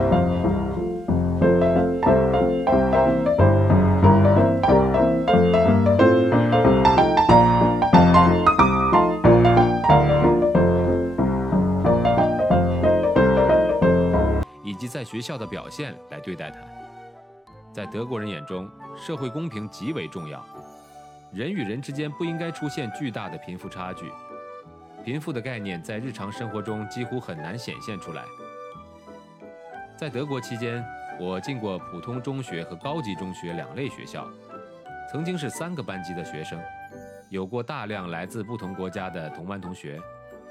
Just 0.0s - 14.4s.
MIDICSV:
0, 0, Header, 1, 2, 480
1, 0, Start_track
1, 0, Key_signature, -1, "major"
1, 0, Tempo, 326087
1, 169, Time_signature, 4, 2, 24, 8
1, 9770, Key_signature, -2, "major"
1, 21242, End_track
2, 0, Start_track
2, 0, Title_t, "Upright piano"
2, 0, Program_c, 0, 0
2, 0, Control_c, 0, 64, 127
2, 0, Note_on_c, 0, 36, 65
2, 0, Note_on_c, 0, 48, 60
2, 0, Note_on_c, 0, 55, 38
2, 0, Note_on_c, 0, 58, 37
2, 0, Note_on_c, 0, 64, 38
2, 0, Note_on_c, 0, 67, 57
2, 0, Note_on_c, 0, 72, 73
2, 0, Note_on_c, 0, 76, 58
2, 6, Note_off_c, 0, 72, 0
2, 6, Note_on_c, 0, 72, 51
2, 161, Note_on_c, 0, 29, 50
2, 165, Note_on_c, 0, 41, 60
2, 170, Note_off_c, 0, 72, 0
2, 175, Note_off_c, 0, 76, 0
2, 181, Note_on_c, 0, 77, 70
2, 185, Control_c, 0, 64, 0
2, 191, Note_off_c, 0, 36, 0
2, 193, Note_off_c, 0, 64, 0
2, 193, Note_off_c, 0, 67, 0
2, 194, Note_off_c, 0, 48, 0
2, 196, Note_off_c, 0, 55, 0
2, 198, Note_on_c, 0, 72, 51
2, 200, Note_off_c, 0, 58, 0
2, 427, Control_c, 0, 64, 127
2, 548, Note_off_c, 0, 29, 0
2, 551, Note_off_c, 0, 41, 0
2, 641, Note_on_c, 0, 24, 55
2, 646, Note_on_c, 0, 36, 56
2, 665, Control_c, 0, 64, 0
2, 1029, Note_off_c, 0, 24, 0
2, 1032, Note_off_c, 0, 36, 0
2, 1122, Note_on_c, 0, 57, 34
2, 1123, Note_on_c, 0, 53, 35
2, 1123, Note_on_c, 0, 65, 31
2, 1388, Note_off_c, 0, 57, 0
2, 1389, Note_off_c, 0, 53, 0
2, 1389, Note_off_c, 0, 65, 0
2, 1594, Note_on_c, 0, 41, 52
2, 1597, Note_on_c, 0, 29, 51
2, 1856, Note_off_c, 0, 72, 0
2, 1906, Note_off_c, 0, 77, 0
2, 1985, Note_off_c, 0, 41, 0
2, 1986, Note_off_c, 0, 29, 0
2, 2074, Note_on_c, 0, 29, 59
2, 2077, Note_on_c, 0, 41, 61
2, 2089, Note_on_c, 0, 72, 76
2, 2102, Note_on_c, 0, 69, 63
2, 2106, Note_on_c, 0, 65, 54
2, 2341, Control_c, 0, 64, 127
2, 2367, Note_off_c, 0, 69, 0
2, 2369, Note_off_c, 0, 65, 0
2, 2377, Note_on_c, 0, 76, 82
2, 2380, Note_off_c, 0, 72, 0
2, 2489, Note_off_c, 0, 29, 0
2, 2491, Note_off_c, 0, 41, 0
2, 2568, Note_off_c, 0, 76, 0
2, 2579, Note_on_c, 0, 53, 41
2, 2582, Note_on_c, 0, 57, 37
2, 2582, Note_on_c, 0, 60, 41
2, 2589, Control_c, 0, 64, 0
2, 2591, Note_on_c, 0, 77, 60
2, 2600, Note_on_c, 0, 72, 52
2, 2607, Note_on_c, 0, 69, 53
2, 2841, Note_off_c, 0, 53, 0
2, 2843, Note_off_c, 0, 57, 0
2, 2843, Note_off_c, 0, 60, 0
2, 2944, Note_off_c, 0, 72, 0
2, 2948, Note_off_c, 0, 69, 0
2, 2966, Note_off_c, 0, 77, 0
2, 2984, Note_on_c, 0, 81, 74
2, 3032, Note_on_c, 0, 48, 64
2, 3034, Note_on_c, 0, 36, 61
2, 3045, Note_on_c, 0, 76, 71
2, 3062, Note_on_c, 0, 69, 60
2, 3064, Note_off_c, 0, 81, 0
2, 3064, Note_on_c, 0, 72, 64
2, 3415, Note_off_c, 0, 69, 0
2, 3416, Note_off_c, 0, 72, 0
2, 3433, Note_off_c, 0, 76, 0
2, 3437, Note_on_c, 0, 77, 71
2, 3448, Note_off_c, 0, 48, 0
2, 3449, Note_off_c, 0, 36, 0
2, 3453, Note_on_c, 0, 69, 51
2, 3453, Note_on_c, 0, 72, 43
2, 3536, Note_on_c, 0, 53, 41
2, 3541, Note_on_c, 0, 57, 47
2, 3543, Note_on_c, 0, 60, 47
2, 3798, Note_off_c, 0, 53, 0
2, 3802, Note_off_c, 0, 57, 0
2, 3804, Note_off_c, 0, 60, 0
2, 3892, Note_off_c, 0, 69, 0
2, 3892, Note_off_c, 0, 72, 0
2, 3917, Note_off_c, 0, 77, 0
2, 3929, Note_on_c, 0, 79, 75
2, 3944, Note_on_c, 0, 72, 64
2, 3949, Note_on_c, 0, 76, 58
2, 4005, Note_on_c, 0, 36, 60
2, 4005, Note_on_c, 0, 48, 61
2, 4261, Control_c, 0, 64, 127
2, 4286, Note_off_c, 0, 76, 0
2, 4289, Note_off_c, 0, 72, 0
2, 4308, Note_off_c, 0, 79, 0
2, 4309, Note_on_c, 0, 76, 80
2, 4333, Note_on_c, 0, 70, 65
2, 4338, Note_on_c, 0, 72, 69
2, 4415, Note_off_c, 0, 36, 0
2, 4415, Note_off_c, 0, 48, 0
2, 4494, Note_on_c, 0, 52, 38
2, 4502, Note_on_c, 0, 58, 37
2, 4509, Control_c, 0, 64, 0
2, 4511, Note_on_c, 0, 60, 39
2, 4757, Note_off_c, 0, 52, 0
2, 4763, Note_off_c, 0, 58, 0
2, 4764, Note_off_c, 0, 70, 0
2, 4767, Note_off_c, 0, 72, 0
2, 4770, Note_off_c, 0, 60, 0
2, 4785, Note_off_c, 0, 76, 0
2, 4799, Note_on_c, 0, 74, 79
2, 4978, Note_on_c, 0, 43, 67
2, 4980, Note_off_c, 0, 74, 0
2, 4982, Note_on_c, 0, 31, 63
2, 4995, Note_on_c, 0, 72, 72
2, 5011, Note_on_c, 0, 64, 57
2, 5014, Note_on_c, 0, 67, 56
2, 5383, Note_off_c, 0, 43, 0
2, 5385, Note_off_c, 0, 31, 0
2, 5445, Note_on_c, 0, 42, 75
2, 5448, Note_on_c, 0, 30, 72
2, 5709, Note_off_c, 0, 64, 0
2, 5711, Note_off_c, 0, 67, 0
2, 5754, Note_off_c, 0, 72, 0
2, 5831, Note_off_c, 0, 42, 0
2, 5833, Note_off_c, 0, 30, 0
2, 5922, Note_on_c, 0, 43, 76
2, 5928, Note_on_c, 0, 31, 66
2, 5943, Note_on_c, 0, 70, 89
2, 5954, Note_on_c, 0, 67, 61
2, 5958, Note_on_c, 0, 64, 63
2, 6191, Control_c, 0, 64, 127
2, 6213, Note_off_c, 0, 67, 0
2, 6216, Note_off_c, 0, 64, 0
2, 6228, Note_off_c, 0, 70, 0
2, 6250, Note_on_c, 0, 74, 85
2, 6334, Note_off_c, 0, 43, 0
2, 6337, Note_off_c, 0, 31, 0
2, 6420, Note_on_c, 0, 52, 46
2, 6422, Note_on_c, 0, 60, 46
2, 6423, Control_c, 0, 64, 0
2, 6425, Note_off_c, 0, 74, 0
2, 6425, Note_on_c, 0, 76, 75
2, 6428, Note_on_c, 0, 58, 45
2, 6447, Note_on_c, 0, 72, 57
2, 6449, Note_on_c, 0, 70, 50
2, 6681, Note_off_c, 0, 52, 0
2, 6683, Note_off_c, 0, 60, 0
2, 6687, Note_off_c, 0, 58, 0
2, 6789, Note_off_c, 0, 72, 0
2, 6790, Note_off_c, 0, 70, 0
2, 6803, Note_off_c, 0, 76, 0
2, 6822, Note_on_c, 0, 79, 90
2, 6887, Note_on_c, 0, 36, 70
2, 6894, Note_on_c, 0, 48, 58
2, 6904, Note_off_c, 0, 79, 0
2, 6909, Note_on_c, 0, 74, 84
2, 6930, Note_on_c, 0, 67, 65
2, 6933, Note_on_c, 0, 70, 74
2, 7268, Note_off_c, 0, 70, 0
2, 7270, Note_off_c, 0, 67, 0
2, 7275, Note_on_c, 0, 76, 78
2, 7285, Note_off_c, 0, 74, 0
2, 7290, Note_on_c, 0, 70, 52
2, 7294, Note_on_c, 0, 72, 55
2, 7297, Note_off_c, 0, 36, 0
2, 7300, Note_off_c, 0, 48, 0
2, 7353, Note_on_c, 0, 52, 48
2, 7361, Note_on_c, 0, 58, 42
2, 7371, Note_on_c, 0, 60, 45
2, 7622, Note_off_c, 0, 52, 0
2, 7627, Note_off_c, 0, 58, 0
2, 7635, Note_off_c, 0, 60, 0
2, 7729, Note_off_c, 0, 70, 0
2, 7732, Note_off_c, 0, 72, 0
2, 7755, Note_off_c, 0, 76, 0
2, 7767, Note_on_c, 0, 77, 93
2, 7780, Note_on_c, 0, 69, 63
2, 7787, Note_on_c, 0, 72, 62
2, 7850, Note_on_c, 0, 41, 66
2, 7870, Note_on_c, 0, 57, 68
2, 8107, Control_c, 0, 64, 127
2, 8127, Note_off_c, 0, 69, 0
2, 8131, Note_off_c, 0, 72, 0
2, 8147, Note_off_c, 0, 77, 0
2, 8149, Note_on_c, 0, 76, 91
2, 8234, Note_off_c, 0, 41, 0
2, 8246, Note_off_c, 0, 57, 0
2, 8321, Note_on_c, 0, 43, 71
2, 8346, Control_c, 0, 64, 0
2, 8353, Note_on_c, 0, 58, 72
2, 8625, Note_off_c, 0, 76, 0
2, 8626, Note_on_c, 0, 74, 85
2, 8708, Note_off_c, 0, 43, 0
2, 8728, Note_off_c, 0, 58, 0
2, 8811, Note_on_c, 0, 45, 72
2, 8813, Note_off_c, 0, 74, 0
2, 8820, Note_on_c, 0, 72, 93
2, 8830, Note_on_c, 0, 60, 73
2, 8833, Note_on_c, 0, 65, 71
2, 8837, Note_on_c, 0, 69, 68
2, 9194, Note_off_c, 0, 45, 0
2, 9206, Note_off_c, 0, 60, 0
2, 9300, Note_on_c, 0, 46, 81
2, 9321, Note_on_c, 0, 62, 74
2, 9539, Note_off_c, 0, 65, 0
2, 9541, Note_off_c, 0, 69, 0
2, 9585, Note_off_c, 0, 72, 0
2, 9604, Note_on_c, 0, 77, 86
2, 9612, Note_on_c, 0, 72, 64
2, 9619, Note_on_c, 0, 69, 59
2, 9680, Note_off_c, 0, 46, 0
2, 9692, Note_off_c, 0, 62, 0
2, 9781, Note_on_c, 0, 36, 68
2, 9782, Note_on_c, 0, 48, 88
2, 10029, Control_c, 0, 64, 127
2, 10044, Note_off_c, 0, 72, 0
2, 10048, Note_off_c, 0, 69, 0
2, 10072, Note_off_c, 0, 77, 0
2, 10082, Note_on_c, 0, 81, 104
2, 10184, Note_off_c, 0, 36, 0
2, 10185, Note_off_c, 0, 48, 0
2, 10255, Note_on_c, 0, 53, 52
2, 10261, Note_off_c, 0, 81, 0
2, 10261, Note_on_c, 0, 57, 48
2, 10263, Control_c, 0, 64, 0
2, 10269, Note_on_c, 0, 63, 55
2, 10272, Note_on_c, 0, 79, 95
2, 10518, Note_off_c, 0, 53, 0
2, 10522, Note_off_c, 0, 57, 0
2, 10528, Note_off_c, 0, 63, 0
2, 10551, Note_off_c, 0, 79, 0
2, 10557, Note_on_c, 0, 81, 96
2, 10726, Note_on_c, 0, 34, 73
2, 10728, Note_on_c, 0, 46, 82
2, 10734, Note_on_c, 0, 82, 111
2, 10738, Note_off_c, 0, 81, 0
2, 10758, Note_on_c, 0, 77, 74
2, 10761, Note_on_c, 0, 74, 87
2, 10990, Control_c, 0, 64, 127
2, 11135, Note_off_c, 0, 34, 0
2, 11136, Note_off_c, 0, 46, 0
2, 11199, Note_on_c, 0, 53, 59
2, 11205, Note_on_c, 0, 58, 46
2, 11205, Note_on_c, 0, 62, 61
2, 11222, Control_c, 0, 64, 0
2, 11461, Note_off_c, 0, 77, 0
2, 11463, Note_off_c, 0, 74, 0
2, 11466, Note_off_c, 0, 53, 0
2, 11470, Note_off_c, 0, 58, 0
2, 11470, Note_off_c, 0, 62, 0
2, 11502, Note_off_c, 0, 82, 0
2, 11510, Note_on_c, 0, 79, 82
2, 11670, Note_on_c, 0, 29, 80
2, 11674, Note_on_c, 0, 41, 90
2, 11691, Note_on_c, 0, 81, 97
2, 11694, Note_off_c, 0, 79, 0
2, 11704, Note_on_c, 0, 77, 74
2, 11706, Note_on_c, 0, 75, 66
2, 11949, Control_c, 0, 64, 127
2, 11967, Note_off_c, 0, 77, 0
2, 11969, Note_off_c, 0, 75, 0
2, 11981, Note_off_c, 0, 81, 0
2, 11985, Note_on_c, 0, 84, 107
2, 12009, Note_on_c, 0, 81, 81
2, 12011, Note_on_c, 0, 77, 83
2, 12086, Note_off_c, 0, 29, 0
2, 12088, Note_off_c, 0, 41, 0
2, 12166, Note_on_c, 0, 53, 48
2, 12176, Note_on_c, 0, 57, 57
2, 12180, Note_on_c, 0, 63, 53
2, 12183, Control_c, 0, 64, 0
2, 12431, Note_off_c, 0, 53, 0
2, 12438, Note_off_c, 0, 57, 0
2, 12441, Note_off_c, 0, 63, 0
2, 12441, Note_off_c, 0, 81, 0
2, 12443, Note_off_c, 0, 77, 0
2, 12461, Note_on_c, 0, 87, 99
2, 12463, Note_off_c, 0, 84, 0
2, 12636, Note_on_c, 0, 36, 67
2, 12641, Note_on_c, 0, 48, 66
2, 12648, Note_on_c, 0, 86, 98
2, 12650, Note_off_c, 0, 87, 0
2, 13050, Note_off_c, 0, 36, 0
2, 13052, Note_off_c, 0, 48, 0
2, 13128, Note_off_c, 0, 86, 0
2, 13132, Note_on_c, 0, 53, 59
2, 13141, Note_on_c, 0, 63, 57
2, 13142, Note_on_c, 0, 57, 49
2, 13146, Note_on_c, 0, 84, 86
2, 13161, Note_on_c, 0, 77, 74
2, 13161, Note_on_c, 0, 81, 67
2, 13395, Note_off_c, 0, 53, 0
2, 13402, Note_off_c, 0, 57, 0
2, 13402, Note_off_c, 0, 63, 0
2, 13417, Note_off_c, 0, 77, 0
2, 13417, Note_off_c, 0, 81, 0
2, 13428, Note_off_c, 0, 84, 0
2, 13600, Note_on_c, 0, 34, 80
2, 13608, Note_on_c, 0, 46, 80
2, 13614, Note_on_c, 0, 74, 92
2, 13640, Note_on_c, 0, 65, 79
2, 13641, Note_on_c, 0, 70, 71
2, 13864, Control_c, 0, 64, 127
2, 13896, Note_off_c, 0, 65, 0
2, 13897, Note_off_c, 0, 70, 0
2, 13902, Note_off_c, 0, 74, 0
2, 13905, Note_on_c, 0, 77, 94
2, 14012, Note_off_c, 0, 34, 0
2, 14017, Note_off_c, 0, 46, 0
2, 14076, Note_on_c, 0, 53, 46
2, 14083, Note_on_c, 0, 58, 50
2, 14087, Note_on_c, 0, 62, 45
2, 14090, Note_on_c, 0, 79, 91
2, 14092, Note_off_c, 0, 77, 0
2, 14105, Control_c, 0, 64, 0
2, 14344, Note_off_c, 0, 53, 0
2, 14349, Note_off_c, 0, 58, 0
2, 14352, Note_off_c, 0, 62, 0
2, 14475, Note_off_c, 0, 79, 0
2, 14482, Note_on_c, 0, 82, 86
2, 14555, Note_on_c, 0, 26, 64
2, 14557, Note_on_c, 0, 38, 79
2, 14569, Note_on_c, 0, 77, 98
2, 14573, Note_off_c, 0, 82, 0
2, 14592, Note_on_c, 0, 70, 66
2, 14592, Note_on_c, 0, 74, 70
2, 14825, Control_c, 0, 64, 127
2, 14831, Note_off_c, 0, 74, 0
2, 14852, Note_off_c, 0, 70, 0
2, 14853, Note_on_c, 0, 74, 78
2, 14860, Note_off_c, 0, 77, 0
2, 14969, Note_off_c, 0, 26, 0
2, 14970, Note_off_c, 0, 38, 0
2, 15042, Note_on_c, 0, 53, 46
2, 15043, Note_on_c, 0, 58, 45
2, 15046, Note_off_c, 0, 74, 0
2, 15054, Note_on_c, 0, 70, 74
2, 15065, Control_c, 0, 64, 0
2, 15066, Note_on_c, 0, 62, 58
2, 15073, Note_on_c, 0, 65, 70
2, 15308, Note_off_c, 0, 53, 0
2, 15309, Note_off_c, 0, 58, 0
2, 15329, Note_off_c, 0, 62, 0
2, 15332, Note_off_c, 0, 65, 0
2, 15336, Note_on_c, 0, 74, 73
2, 15342, Note_off_c, 0, 70, 0
2, 15523, Note_on_c, 0, 29, 63
2, 15524, Note_on_c, 0, 41, 62
2, 15526, Note_on_c, 0, 72, 74
2, 15527, Note_off_c, 0, 74, 0
2, 15553, Note_on_c, 0, 69, 49
2, 15556, Note_on_c, 0, 65, 53
2, 15790, Control_c, 0, 64, 127
2, 15934, Note_off_c, 0, 29, 0
2, 15935, Note_off_c, 0, 41, 0
2, 15997, Note_on_c, 0, 53, 43
2, 16005, Note_on_c, 0, 60, 43
2, 16007, Note_on_c, 0, 57, 43
2, 16022, Control_c, 0, 64, 0
2, 16264, Note_off_c, 0, 53, 0
2, 16270, Note_off_c, 0, 60, 0
2, 16271, Note_off_c, 0, 57, 0
2, 16462, Note_on_c, 0, 36, 58
2, 16467, Note_on_c, 0, 48, 54
2, 16882, Note_off_c, 0, 36, 0
2, 16885, Note_off_c, 0, 48, 0
2, 16923, Note_off_c, 0, 69, 0
2, 16924, Note_off_c, 0, 65, 0
2, 16957, Note_on_c, 0, 30, 59
2, 16960, Note_on_c, 0, 42, 64
2, 16968, Note_off_c, 0, 72, 0
2, 17346, Note_off_c, 0, 30, 0
2, 17348, Note_off_c, 0, 42, 0
2, 17433, Note_on_c, 0, 34, 55
2, 17434, Note_on_c, 0, 46, 69
2, 17460, Note_on_c, 0, 74, 80
2, 17472, Note_on_c, 0, 70, 62
2, 17696, Control_c, 0, 64, 127
2, 17733, Note_off_c, 0, 70, 0
2, 17736, Note_off_c, 0, 74, 0
2, 17737, Note_on_c, 0, 77, 83
2, 17758, Note_on_c, 0, 74, 60
2, 17849, Note_off_c, 0, 34, 0
2, 17849, Note_off_c, 0, 46, 0
2, 17914, Note_on_c, 0, 53, 37
2, 17920, Note_on_c, 0, 58, 38
2, 17927, Note_off_c, 0, 74, 0
2, 17928, Note_off_c, 0, 77, 0
2, 17929, Note_on_c, 0, 79, 69
2, 17931, Note_on_c, 0, 62, 43
2, 17945, Note_on_c, 0, 75, 55
2, 17953, Control_c, 0, 64, 0
2, 18183, Note_off_c, 0, 53, 0
2, 18187, Note_off_c, 0, 58, 0
2, 18195, Note_off_c, 0, 62, 0
2, 18209, Note_off_c, 0, 75, 0
2, 18221, Note_off_c, 0, 79, 0
2, 18235, Note_on_c, 0, 75, 63
2, 18249, Note_on_c, 0, 72, 49
2, 18404, Note_on_c, 0, 29, 54
2, 18404, Note_on_c, 0, 41, 63
2, 18413, Note_off_c, 0, 72, 0
2, 18415, Note_on_c, 0, 77, 74
2, 18418, Note_off_c, 0, 75, 0
2, 18436, Note_on_c, 0, 72, 58
2, 18663, Control_c, 0, 64, 127
2, 18816, Note_off_c, 0, 29, 0
2, 18816, Note_off_c, 0, 41, 0
2, 18872, Note_off_c, 0, 72, 0
2, 18877, Note_on_c, 0, 53, 36
2, 18885, Note_on_c, 0, 57, 36
2, 18887, Note_on_c, 0, 63, 43
2, 18893, Note_on_c, 0, 75, 74
2, 18894, Note_off_c, 0, 77, 0
2, 18910, Control_c, 0, 64, 0
2, 18914, Note_on_c, 0, 72, 63
2, 19145, Note_off_c, 0, 53, 0
2, 19151, Note_off_c, 0, 57, 0
2, 19153, Note_off_c, 0, 63, 0
2, 19175, Note_off_c, 0, 72, 0
2, 19183, Note_off_c, 0, 75, 0
2, 19185, Note_on_c, 0, 74, 72
2, 19199, Note_on_c, 0, 70, 49
2, 19363, Note_on_c, 0, 48, 61
2, 19368, Note_off_c, 0, 70, 0
2, 19368, Note_on_c, 0, 36, 69
2, 19373, Note_on_c, 0, 72, 88
2, 19374, Note_off_c, 0, 74, 0
2, 19396, Note_on_c, 0, 69, 57
2, 19618, Control_c, 0, 64, 127
2, 19656, Note_off_c, 0, 69, 0
2, 19664, Note_off_c, 0, 72, 0
2, 19680, Note_on_c, 0, 74, 81
2, 19700, Note_on_c, 0, 70, 62
2, 19776, Note_off_c, 0, 48, 0
2, 19778, Note_off_c, 0, 36, 0
2, 19849, Note_on_c, 0, 53, 36
2, 19855, Note_on_c, 0, 57, 42
2, 19859, Note_off_c, 0, 70, 0
2, 19860, Note_on_c, 0, 63, 39
2, 19861, Note_off_c, 0, 74, 0
2, 19862, Note_on_c, 0, 75, 76
2, 19876, Control_c, 0, 64, 0
2, 19885, Note_on_c, 0, 72, 61
2, 20115, Note_off_c, 0, 53, 0
2, 20119, Note_off_c, 0, 57, 0
2, 20122, Note_off_c, 0, 63, 0
2, 20141, Note_off_c, 0, 72, 0
2, 20149, Note_off_c, 0, 75, 0
2, 20152, Note_on_c, 0, 74, 63
2, 20172, Note_on_c, 0, 70, 56
2, 20334, Note_on_c, 0, 29, 60
2, 20336, Note_off_c, 0, 70, 0
2, 20337, Note_on_c, 0, 41, 54
2, 20338, Note_off_c, 0, 74, 0
2, 20346, Note_on_c, 0, 72, 78
2, 20364, Note_on_c, 0, 69, 52
2, 20742, Note_off_c, 0, 29, 0
2, 20744, Note_off_c, 0, 41, 0
2, 20805, Note_on_c, 0, 37, 64
2, 20811, Note_on_c, 0, 25, 72
2, 21193, Note_off_c, 0, 37, 0
2, 21197, Note_off_c, 0, 25, 0
2, 21242, Note_off_c, 0, 69, 0
2, 21242, Note_off_c, 0, 72, 0
2, 21242, End_track
0, 0, End_of_file